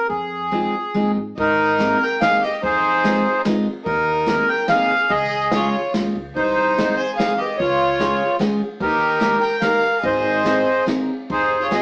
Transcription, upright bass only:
0.10 0.65 F2 medium
0.95 1.14 A#2 medium
1.17 1.36 G#2 medium
1.38 1.92 G#2 medium
2.63 3.17 F2 medium
3.86 4.40 D#2 medium
5.10 5.65 C#2 medium
5.94 6.13 D#2 medium
6.15 6.34 C#2 medium
6.36 6.91 C2 medium
7.60 8.12 C#2 medium
8.81 9.34 D#2 medium
10.03 10.59 G#1 medium
11.30 11.81 F1 medium

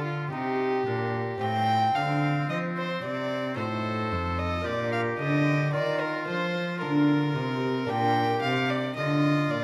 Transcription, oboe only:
0.00 0.31 F4 medium
0.31 0.85 D#4 medium
0.85 1.20 D4 medium
1.39 3.58 C4 medium
3.57 4.63 A4 medium
4.64 5.71 G4 medium
5.73 7.58 F4 medium
7.89 8.92 G4 medium
8.97 9.64 F4 medium

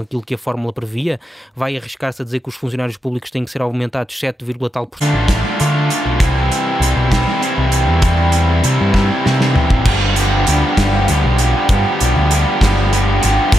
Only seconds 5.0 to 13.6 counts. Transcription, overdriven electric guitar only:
5.00 5.27 D3 medium
5.00 5.28 A3 medium
5.00 5.28 D4 medium
5.00 5.28 F4 medium
5.28 5.58 D3 loud
5.28 5.58 A3 loud
5.28 5.59 D4 medium
5.28 5.59 F4 loud
5.59 6.19 D3 medium
5.59 6.19 A3 medium
5.59 6.19 D4 medium
5.59 6.19 F4 loud
6.19 6.81 C3 loud
6.19 6.81 E3 loud
6.19 6.82 G3 loud
6.19 6.81 C4 loud
6.19 6.82 E4 loud
6.81 7.09 C3 medium
6.81 7.09 E3 medium
6.81 7.10 G3 medium
6.81 7.10 C4 medium
6.81 7.10 E4 medium
7.10 7.40 C3 medium
7.10 7.40 E3 medium
7.10 7.41 G3 loud
7.10 7.41 C4 medium
7.10 7.41 E4 loud
7.41 8.01 C3 medium
7.41 8.01 E3 medium
7.41 8.02 G3 loud
7.41 8.02 C4 medium
7.41 8.03 E4 loud
8.02 8.62 C3 loud
8.02 8.63 E3 loud
8.02 8.63 G3 loud
8.02 8.64 C4 medium
8.02 8.64 E4 loud
8.64 8.92 C3 medium
8.64 8.93 E3 medium
8.64 8.94 G3 medium
8.64 8.94 C4 medium
8.64 8.94 E4 medium
8.94 9.23 C3 loud
8.94 9.24 E3 medium
8.94 9.25 G3 loud
8.94 9.25 C4 medium
8.94 9.25 E4 loud
9.24 9.85 C3 medium
9.24 9.85 E3 medium
9.24 9.85 G3 medium
9.24 9.85 C4 medium
9.24 9.85 E4 medium
9.86 10.16 G2 medium
9.86 10.15 D3 medium
9.86 10.16 F3 loud
9.86 10.17 G3 loud
9.86 10.18 B3 loud
9.86 10.18 G4 loud
10.16 10.47 G2 medium
10.16 10.46 D3 medium
10.16 10.47 F3 medium
10.16 10.48 G3 medium
10.16 10.48 B3 medium
10.16 10.49 G4 medium
10.47 10.77 G2 medium
10.47 10.78 D3 medium
10.47 10.78 F3 medium
10.47 10.79 G3 medium
10.47 10.80 B3 medium
10.47 10.79 G4 medium
10.78 11.08 G2 medium
10.78 11.09 D3 medium
10.78 11.09 F3 medium
10.78 11.10 G3 medium
10.78 11.11 B3 loud
10.78 11.10 G4 loud
11.09 11.39 G2 medium
11.09 11.39 D3 medium
11.09 11.41 F3 medium
11.09 11.40 G3 medium
11.09 11.42 B3 medium
11.09 11.41 G4 loud
11.41 11.69 G2 medium
11.41 11.70 D3 medium
11.41 11.71 F3 medium
11.41 11.71 G3 medium
11.41 11.72 B3 medium
11.41 11.72 G4 medium
11.70 12.00 G2 loud
11.70 12.00 D3 loud
11.70 12.01 F3 loud
11.70 12.02 G3 loud
11.70 12.02 B3 loud
11.70 12.02 G4 loud
12.02 12.31 G2 medium
12.02 12.31 D3 medium
12.02 12.32 F3 medium
12.02 12.32 G3 medium
12.02 12.33 B3 medium
12.02 12.33 G4 medium
12.32 12.61 G2 medium
12.32 12.61 D3 medium
12.32 12.62 F3 medium
12.32 12.62 G3 medium
12.32 12.64 B3 medium
12.32 12.63 G4 medium
12.62 12.91 G2 medium
12.62 12.91 D3 medium
12.62 12.92 F3 medium
12.62 12.92 G3 loud
12.62 12.93 B3 medium
12.62 12.93 G4 loud
12.92 13.22 G2 medium
12.92 13.22 D3 medium
12.92 13.22 F3 medium
12.92 13.23 G3 medium
12.92 13.24 B3 medium
12.92 13.23 G4 medium
13.23 13.51 G2 medium
13.23 13.52 D3 medium
13.23 13.52 F3 medium
13.23 13.52 G3 medium
13.23 13.54 B3 medium
13.23 13.52 G4 medium
13.53 13.59 A2 loud
13.53 13.59 E3 loud
13.53 13.59 C4 loud
13.53 13.59 E4 loud
13.53 13.59 A4 loud

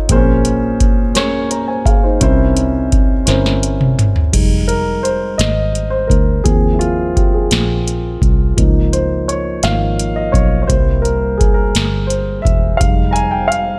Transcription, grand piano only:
0.00 0.12 D#4 medium
0.00 0.12 F4 medium
0.00 0.12 A4 medium
0.00 0.12 C#5 medium
0.09 1.12 A#2 medium
0.09 0.16 C4 medium
0.09 1.00 G#4 medium
0.09 1.01 A#4 medium
0.09 1.01 C5 medium
0.16 1.03 C#4 medium
1.14 2.06 C#4 medium
1.14 1.51 G#4 medium
1.14 1.51 A#4 medium
1.14 1.49 C#5 medium
1.51 1.68 C#5 soft
1.51 1.68 A#5 medium
1.68 1.85 C5 soft
1.68 1.85 G#5 medium
1.86 2.04 G#4 soft
1.86 2.03 F5 medium
2.03 2.38 D#4 medium
2.03 2.21 C5 medium
2.20 3.24 C3 medium
2.20 3.12 C#4 medium
2.20 3.12 E4 medium
2.20 3.13 A#4 medium
2.20 3.13 C5 medium
3.25 4.17 C#4 medium
3.25 4.18 E4 medium
3.25 4.18 A#4 medium
3.25 4.18 C5 medium
4.32 5.35 G3 soft
4.32 5.36 G#3 soft
4.32 5.36 D#4 soft
4.68 5.05 A#4 medium
5.03 5.40 C5 medium
5.38 5.94 D#5 medium
5.90 6.10 C5 medium
6.07 6.46 A#4 medium
6.44 7.47 F3 soft
6.44 7.48 A#3 soft
6.44 7.48 C4 soft
6.44 6.74 G#4 medium
6.72 6.80 E4 soft
6.79 7.17 F4 medium
7.15 7.34 G4 medium
7.34 7.67 G#4 medium
8.57 9.59 F3 medium
8.57 9.59 A#3 soft
8.57 9.60 D#4 medium
8.93 9.29 C5 medium
9.28 9.36 C#5 medium
9.64 9.95 F3 soft
9.64 9.96 A#3 soft
9.64 9.96 D#4 soft
9.64 10.18 F5 medium
10.16 10.34 D#5 medium
10.32 10.61 C#5 medium
10.62 10.69 C#5 medium
10.67 11.71 G3 soft
10.67 11.71 A#3 soft
10.67 11.71 E4 medium
10.67 11.05 C5 medium
11.02 11.39 A#4 medium
11.38 11.57 G#4 medium
11.54 11.62 A#4 medium
12.07 12.45 C5 medium
12.42 12.80 E5 medium
12.77 13.78 G3 soft
12.77 13.78 G#3 soft
12.77 13.78 D#4 soft
12.77 13.10 F5 medium
13.11 13.18 G#5 medium
13.11 13.15 A#5 medium
13.31 13.50 G5 medium
13.48 13.78 F5 medium

